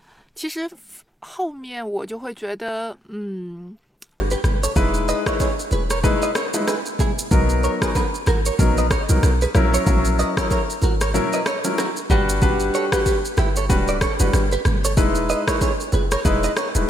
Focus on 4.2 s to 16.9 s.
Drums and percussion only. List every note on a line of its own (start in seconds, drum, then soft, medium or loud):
4.31 shaker medium
4.44 cross-stick medium
4.44 low conga medium
4.44 shaker soft
4.63 shaker loud
4.76 kick loud
4.76 low conga medium
4.76 shaker medium
4.94 shaker medium
5.08 shaker medium
5.26 kick medium
5.26 cross-stick loud
5.26 shaker medium
5.40 kick medium
5.40 high bongo medium
5.40 shaker medium
5.59 shaker medium
5.71 high bongo soft
5.71 low bongo medium
5.71 shaker soft
5.90 cross-stick medium
5.90 shaker medium
6.04 kick medium
6.04 low conga medium
6.04 shaker medium
6.22 shaker medium
6.35 cross-stick loud
6.35 high bongo medium
6.35 shaker medium
6.54 low bongo medium
6.54 shaker medium
6.68 cross-stick medium
6.68 high bongo medium
6.68 shaker medium
6.86 shaker medium
6.99 kick medium
6.99 low conga medium
6.99 shaker soft
7.19 shaker loud
7.31 kick loud
7.31 low conga medium
7.31 shaker medium
7.49 shaker medium
7.64 shaker medium
7.82 kick medium
7.82 cross-stick loud
7.82 shaker medium
7.95 kick medium
7.95 high bongo medium
7.95 shaker medium
8.14 shaker medium
8.26 cross-stick medium
8.26 high bongo soft
8.26 low bongo medium
8.26 shaker soft
8.45 shaker medium
8.59 kick loud
8.59 low conga medium
8.59 shaker medium
8.77 shaker soft
8.91 kick loud
8.91 cross-stick loud
8.91 high bongo medium
8.91 shaker medium
9.09 low bongo medium
9.09 shaker medium
9.23 cross-stick medium
9.23 high bongo medium
9.23 shaker medium
9.41 shaker medium
9.55 cross-stick medium
9.55 low conga medium
9.55 shaker soft
9.74 shaker loud
9.87 kick loud
9.87 low conga medium
9.87 shaker medium
10.05 shaker medium
10.19 shaker medium
10.37 kick medium
10.37 cross-stick loud
10.37 shaker medium
10.51 kick medium
10.51 high bongo medium
10.51 shaker medium
10.70 shaker medium
10.82 high bongo soft
10.82 low bongo medium
10.82 shaker soft
11.01 cross-stick loud
11.01 shaker medium
11.14 low conga medium
11.14 shaker medium
11.33 shaker medium
11.46 cross-stick loud
11.46 high bongo medium
11.46 shaker medium
11.64 low bongo medium
11.64 shaker loud
11.78 cross-stick medium
11.78 high bongo medium
11.78 shaker medium
11.96 shaker medium
12.10 kick medium
12.10 low conga medium
12.10 shaker soft
12.29 shaker loud
12.42 kick loud
12.42 low conga medium
12.42 shaker medium
12.60 shaker medium
12.74 shaker medium
12.92 kick medium
12.92 cross-stick loud
12.92 shaker medium
13.06 kick medium
13.06 high bongo medium
13.06 shaker medium
13.25 shaker medium
13.37 cross-stick medium
13.37 high bongo soft
13.37 low bongo medium
13.37 shaker soft
13.56 shaker medium
13.70 kick loud
13.70 low conga medium
13.70 shaker medium
13.88 shaker medium
14.01 kick medium
14.01 cross-stick loud
14.01 high bongo medium
14.01 shaker medium
14.19 low bongo medium
14.19 shaker medium
14.33 cross-stick medium
14.33 high bongo medium
14.33 shaker medium
14.52 shaker medium
14.65 cross-stick medium
14.65 low conga medium
14.65 shaker medium
14.84 shaker loud
14.97 kick loud
14.97 low conga medium
14.97 shaker medium
15.15 shaker medium
15.29 shaker medium
15.48 kick medium
15.48 cross-stick loud
15.48 shaker medium
15.61 kick medium
15.61 high bongo medium
15.61 shaker medium
15.80 shaker soft
15.92 high bongo soft
15.92 low bongo medium
15.92 shaker soft
16.11 cross-stick loud
16.11 shaker medium
16.25 kick loud
16.25 low conga medium
16.25 shaker medium
16.43 shaker medium
16.57 cross-stick loud
16.57 high bongo medium
16.57 shaker medium
16.75 low bongo medium
16.75 shaker medium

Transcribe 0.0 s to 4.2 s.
其实后面我就会觉得，嗯，